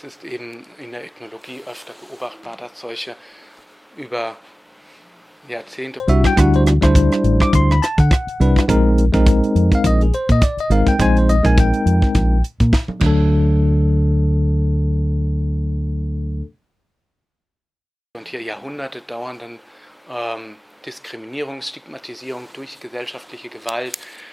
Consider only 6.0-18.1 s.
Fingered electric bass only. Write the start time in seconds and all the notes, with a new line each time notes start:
6.08 C2
6.37 D2
6.82 D2
7.24 A1
7.41 muted fingered electric bass stroke
7.53 D2
7.98 D3
8.27 muted fingered electric bass stroke
8.40 C2
8.69 A#1
9.14 A#1
9.55 F2
9.84 A#1
10.29 A#2
10.57 muted fingered electric bass stroke
10.70 G#1
10.99 A#1
11.45 A#1
11.86 F2
12.02 muted fingered electric bass stroke
12.15 A#1
12.60 A#2
12.88 muted fingered electric bass stroke
13.02 D2